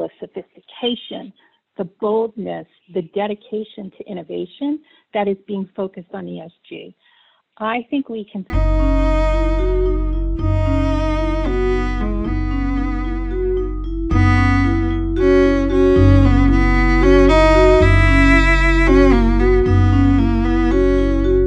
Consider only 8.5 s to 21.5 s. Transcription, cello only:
8.54 10.13 D#4 medium
10.40 11.48 D#4 medium
11.46 12.02 B3 medium
12.01 12.29 G#3 medium
12.27 13.59 B3 medium
14.11 14.86 B3 medium
15.19 15.67 C#4 medium
15.71 16.26 C#4 medium
16.25 16.50 B3 medium
16.51 17.04 B3 loud
17.03 17.28 C#4 loud
17.29 17.83 D#4 loud
17.81 18.89 E4 loud
18.87 19.14 C#4 loud
19.13 19.41 A#3 medium
19.39 19.64 B3 medium
19.65 20.20 B3 medium
20.18 20.46 A#3 medium
20.44 20.72 B3 medium
20.71 21.31 C#4 medium

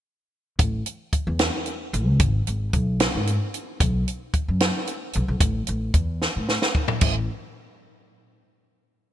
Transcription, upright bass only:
0.59 0.80 A1 medium
1.27 1.48 E2 medium
1.93 2.07 A1 medium
2.07 2.18 C#2 medium
2.20 2.41 G#1 medium
2.48 2.69 G#1 medium
2.73 3.05 B1 medium
3.15 3.36 G#2 medium
3.81 4.02 B1 medium
4.48 4.69 F#2 medium
5.16 5.26 B1 medium
5.28 5.39 B1 medium
5.40 5.62 A1 medium
5.69 5.89 A1 medium
5.94 6.26 E2 medium
6.36 6.57 A2 medium
7.02 7.27 A1 medium

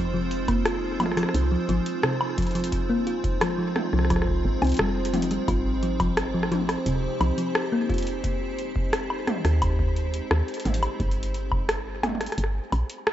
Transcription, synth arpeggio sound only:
0.14 0.27 F3 medium
0.48 0.56 A#3 loud
0.65 0.79 F4 medium
1.00 1.13 F3 medium
1.17 1.30 F3 loud
1.52 1.65 F3 loud
1.69 1.85 F3 loud
2.03 2.16 C3 loud
2.38 2.51 F3 medium
2.55 2.68 F3 medium
2.90 2.97 A#3 loud
3.07 3.20 F4 medium
3.41 3.54 F3 medium
3.58 3.72 F3 loud
3.93 4.06 F3 loud
4.10 4.27 F3 loud
4.62 4.78 C4 loud
4.79 4.92 G3 loud
5.14 5.30 F3 medium
5.31 5.44 G3 medium
5.48 5.61 F4 medium
5.83 5.96 F3 medium
6.00 6.13 F3 loud
6.34 6.48 F3 loud
6.51 6.68 F3 loud
6.86 6.99 C3 loud
7.20 7.34 F3 medium
7.38 7.51 F3 medium
7.72 7.80 A#3 loud
7.89 8.03 F4 medium

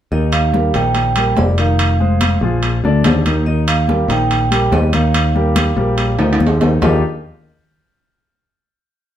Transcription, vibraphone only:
0.12 0.31 D#5 medium
0.32 0.76 F5 medium
0.75 1.15 G5 medium
1.16 1.36 G5 medium
1.38 1.57 D5 medium
1.60 2.39 F5 medium
3.46 3.56 D#5 medium
3.67 4.11 F5 medium
4.11 4.49 G5 medium
4.52 4.71 G5 medium
4.74 4.95 D#5 medium
4.94 6.58 F5 medium
6.82 7.02 D#5 medium

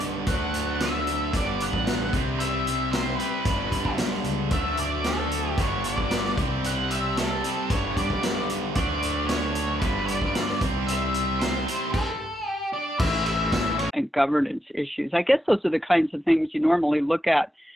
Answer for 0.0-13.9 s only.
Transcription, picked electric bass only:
0.00 0.23 B1 medium
0.27 1.29 D2 medium
1.34 1.71 G1 medium
1.73 2.11 A1 medium
2.13 3.15 C2 medium
3.45 3.70 G1 medium
3.72 3.84 G2 medium
3.85 3.98 B1 medium
3.98 4.23 B1 medium
4.25 4.49 C#2 medium
4.51 5.54 D2 medium
5.58 5.95 G1 medium
5.98 6.35 G1 medium
6.37 7.40 C2 medium
7.70 7.95 G1 medium
7.97 8.10 G2 medium
8.10 8.73 B1 medium
8.76 9.78 D2 medium
9.82 10.19 G1 medium
10.21 10.59 G2 medium
10.61 11.63 C2 medium
12.99 13.49 A1 loud
13.52 13.91 A1 medium

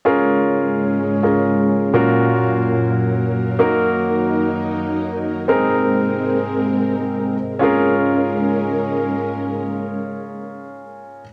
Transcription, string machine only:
0.05 1.92 G#3 medium
0.05 1.92 C#4 medium
0.05 5.45 A#4 medium
1.94 3.58 A#2 medium
1.94 5.45 F#3 medium
1.94 3.58 F5 medium
3.60 5.47 D#4 medium
5.49 7.59 G#3 medium
5.49 7.59 C4 medium
5.49 7.59 A#4 medium
7.61 11.22 G#3 medium
7.61 11.22 C#4 medium
7.61 11.22 A#4 medium

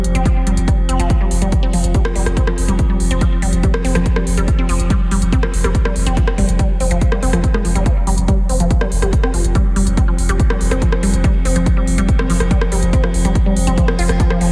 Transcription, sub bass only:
0.04 0.15 F1 medium
0.15 0.25 F1 medium
0.47 0.57 F1 loud
0.57 0.68 F1 medium
0.89 0.99 F1 loud
1.00 1.10 F1 medium
1.31 1.41 F1 loud
1.42 1.52 F1 medium
1.73 1.83 F1 loud
1.84 1.94 F1 medium
2.16 2.26 F1 loud
2.26 2.37 F1 medium
2.58 2.68 F1 loud
2.69 2.79 F1 medium
3.00 3.10 F1 loud
3.11 3.21 F1 medium
3.42 3.52 F1 medium
3.53 3.63 F1 medium
3.84 3.95 F1 loud
3.95 4.06 F1 medium
4.27 4.37 F1 loud
4.37 4.48 F1 medium
4.69 4.79 F1 loud
4.80 4.90 F1 medium
5.11 5.21 F1 loud
5.22 5.32 F1 medium
5.54 5.64 F1 medium
5.64 5.75 F1 medium
5.96 6.06 F1 loud
6.07 6.17 F1 medium
6.38 6.48 F1 loud
6.49 6.59 F1 medium
6.80 6.90 F1 loud
6.91 7.01 F1 medium
7.23 7.33 F1 loud
7.33 7.44 F1 medium
7.65 7.75 F1 loud
7.75 7.86 F1 medium
8.07 8.17 F1 loud
8.18 8.28 F1 medium
8.49 8.59 F1 medium
8.60 8.70 F1 medium
8.92 9.02 F1 loud
9.02 9.13 F1 medium
9.34 9.44 F1 loud
9.45 9.55 F1 medium
9.76 9.86 F1 loud
9.87 9.97 F1 medium
10.18 10.28 F1 medium
10.29 10.39 F1 medium
10.61 10.71 F1 loud
10.71 10.82 F1 medium
11.03 11.13 F1 loud
11.14 11.24 F1 medium
11.45 11.55 F1 loud
11.56 11.66 F1 medium
11.87 11.97 F1 medium
11.98 12.08 F1 medium
12.30 12.40 F1 loud
12.40 12.51 F1 medium
12.72 12.82 F1 loud
12.83 12.93 F1 medium
13.14 13.24 F1 loud
13.25 13.35 F1 medium
13.56 13.66 F1 medium
13.67 13.77 F1 medium
13.99 14.09 F1 loud
14.09 14.20 F1 medium
14.41 14.51 F1 loud

